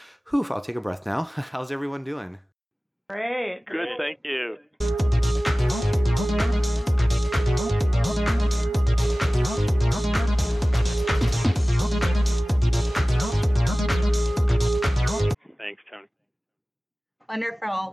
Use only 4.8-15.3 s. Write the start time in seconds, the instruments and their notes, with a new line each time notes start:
Already playing: analog synth bass A#1, ambient pad G#4
4.88 closed hi-hat
4.99 kick, closed hi-hat, shaker
5.12 analog synth bass A#1, acid bass A#2, closed hi-hat
5.22 acid bass A#2, snare, open hi-hat, shaker
5.35 snare, closed hi-hat
5.46 analog synth bass A#1, acid bass C#3, kick, snare, clap, closed hi-hat, shaker
5.59 acid bass B2, closed hi-hat
5.69 acid bass A#3, snare, open hi-hat, shaker
5.82 analog synth bass G#1, acid bass G#2, snare, closed hi-hat
5.93 kick, closed hi-hat, shaker
6.05 acid bass A#2, closed hi-hat
6.17 analog synth bass A#1, acid bass A#3, open hi-hat, shaker
6.29 acid bass G#3, closed hi-hat
6.40 acid bass A#3, kick, snare, clap, closed hi-hat, shaker
6.52 analog synth bass A#1, acid bass G#3, closed hi-hat
6.64 open hi-hat, shaker
6.76 snare, closed hi-hat
6.87 kick, closed hi-hat, shaker
6.99 analog synth bass A#1, acid bass A#2, clap, closed hi-hat
7.10 acid bass A#2, open hi-hat, shaker
7.23 snare, closed hi-hat
7.33 analog synth bass A#1, acid bass C#3, kick, snare, clap, closed hi-hat, shaker
7.46 acid bass B2, closed hi-hat
7.57 acid bass A#3, open hi-hat, shaker
7.69 analog synth bass G#1, acid bass G#2, closed hi-hat
7.81 kick, closed hi-hat, shaker
7.93 acid bass A#2, closed hi-hat
8.04 analog synth bass A#1, acid bass A#3, open hi-hat, shaker
8.16 acid bass G#3, closed hi-hat
8.27 acid bass A#3, kick, snare, clap, closed hi-hat, shaker
8.40 analog synth bass A#1, acid bass G#3, snare, closed hi-hat
8.51 snare, open hi-hat, shaker
8.63 closed hi-hat
8.74 kick, closed hi-hat, shaker
8.87 analog synth bass A#1, acid bass A#2, closed hi-hat
8.98 acid bass A#2, snare, open hi-hat, shaker
9.10 snare, closed hi-hat
9.21 analog synth bass A#1, acid bass C#3, kick, snare, clap, closed hi-hat, shaker
9.33 acid bass B2, closed hi-hat
9.44 acid bass A#3, snare, open hi-hat, shaker
9.57 analog synth bass G#1, acid bass G#2, snare, closed hi-hat
9.68 kick, closed hi-hat, shaker
9.80 acid bass A#2, closed hi-hat
9.91 analog synth bass A#1, acid bass A#3, open hi-hat, shaker
10.04 acid bass G#3, closed hi-hat
10.15 acid bass A#3, kick, snare, clap, closed hi-hat, shaker
10.27 analog synth bass A#1, acid bass G#3, closed hi-hat
10.38 kick, snare, open hi-hat, shaker
10.51 snare, closed hi-hat
10.62 kick, snare, closed hi-hat, shaker
10.73 analog synth bass A#1, acid bass A#2, snare, clap, closed hi-hat, shaker
10.85 acid bass A#1, snare, open hi-hat
10.97 snare, closed hi-hat, shaker
11.08 analog synth bass G#1, acid bass D#3, kick, snare, clap, closed hi-hat, shaker
11.14 snare, shaker
11.21 acid bass A#2, snare, closed hi-hat, shaker
11.27 snare, shaker
11.32 acid bass A#2, snare, open hi-hat, shaker
11.44 analog synth bass F2, acid bass G#2, snare
11.56 ambient pad G#4, kick, closed hi-hat, crash, shaker
11.68 acid bass A#2, closed hi-hat
11.79 analog synth bass A#1, acid bass A#3, open hi-hat, shaker
11.91 acid bass G#3, closed hi-hat
12.02 acid bass F3, kick, snare, clap, closed hi-hat, shaker
12.15 analog synth bass A#1, acid bass G#3, snare, closed hi-hat
12.26 snare, open hi-hat, shaker
12.38 closed hi-hat
12.49 kick, closed hi-hat, shaker
12.62 analog synth bass A#1, acid bass A#2, closed hi-hat
12.73 acid bass A#2, snare, open hi-hat, shaker
12.85 snare, closed hi-hat
12.96 analog synth bass A#1, acid bass C#3, kick, snare, clap, closed hi-hat, shaker
13.08 acid bass B2, closed hi-hat
13.20 acid bass A#3, snare, open hi-hat, shaker
13.32 analog synth bass G#1, acid bass G#2, snare, closed hi-hat
13.43 kick, closed hi-hat, shaker
13.55 acid bass A#2, closed hi-hat
13.67 analog synth bass A#1, acid bass A#3, open hi-hat, shaker
13.79 acid bass G#3, closed hi-hat
13.89 acid bass F3, kick, snare, clap, closed hi-hat, shaker
14.02 analog synth bass A#1, acid bass G#3, closed hi-hat
14.14 open hi-hat, shaker
14.26 snare, closed hi-hat
14.37 kick, closed hi-hat, shaker
14.49 analog synth bass A#1, acid bass A#2, clap, closed hi-hat
14.60 acid bass A#2, open hi-hat, shaker
14.73 snare, closed hi-hat
14.83 analog synth bass A#1, acid bass C#3, kick, snare, clap, closed hi-hat, shaker
14.96 acid bass B2, closed hi-hat
15.07 acid bass A#3, open hi-hat, shaker
15.19 analog synth bass G#1, acid bass G#2, closed hi-hat
15.31 kick, closed hi-hat, shaker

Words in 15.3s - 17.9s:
Thanks, Tony. Wonderful.